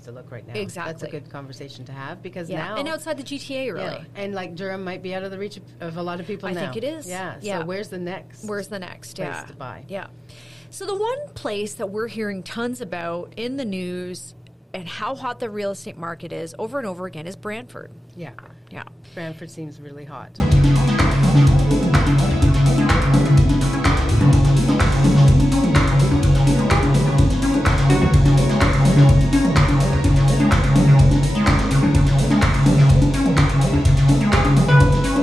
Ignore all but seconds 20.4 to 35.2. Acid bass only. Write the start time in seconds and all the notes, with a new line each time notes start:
20.52 C#3
20.64 C#3
20.76 C#4
20.88 G#3
20.99 E3
21.11 C#3
21.23 G#3
21.35 C#3
21.47 C#4
21.59 C#3
21.71 C#4
21.83 C#3
22.07 C#3
22.18 G#3
22.30 C#2
22.42 C#3
22.54 C#3
22.66 C#4
22.78 G#3
22.90 E3
23.02 C#3
23.14 G#3
23.26 C#3
23.38 C#4
23.49 C#3
23.61 C#3
23.73 C#4
23.85 E3
23.97 C#2
24.09 C#3
24.21 C#3
24.33 C#3
24.45 C#3
24.57 C#4
24.68 G#3
24.80 E3
24.92 C#3
25.04 G#3
25.16 C#3
25.28 C#4
25.40 C#3
25.52 C#4
25.64 C#3
25.87 C#3
25.99 G#3
26.11 C#2
26.23 C#3
26.35 C#3
26.47 C#4
26.59 G#3
26.71 E3
26.83 C#3
26.95 G#3
27.07 C#3
27.18 C#4
27.30 C#3
27.42 C#4
27.54 C#3
27.78 C#3
27.90 G#3
28.02 C#2
28.14 C#3
28.26 C#3
28.37 C#4
28.49 G#3
28.61 E3
28.73 C#3
28.85 G#3
28.97 C#3
29.09 C#4
29.21 C#3
29.33 C#4
29.45 C#3
29.68 C#3
29.80 G#3
29.92 C#2
30.04 C#3
30.16 C#3
30.28 C#4
30.40 G#3
30.52 E3
30.64 C#3
30.76 G#3
30.88 C#3
30.99 C#4
31.11 C#3
31.23 E3
31.35 G#3
31.59 C#4
31.71 C#3
31.83 C#3
31.95 C#3
32.07 C#3
32.18 C#4
32.30 G#3
32.42 E3
32.54 C#3
32.66 G#3
32.78 C#3
32.90 C#4
33.02 C#3
33.14 C#4
33.26 C#3
33.49 C#3
33.61 G#3
33.73 C#2
33.85 C#3
33.97 C#3
34.09 C#4
34.21 G#3
34.33 E3
34.45 C#3
34.57 G#3
34.69 C#3
34.80 C#4
34.92 C#3
35.04 C#4
35.16 C#3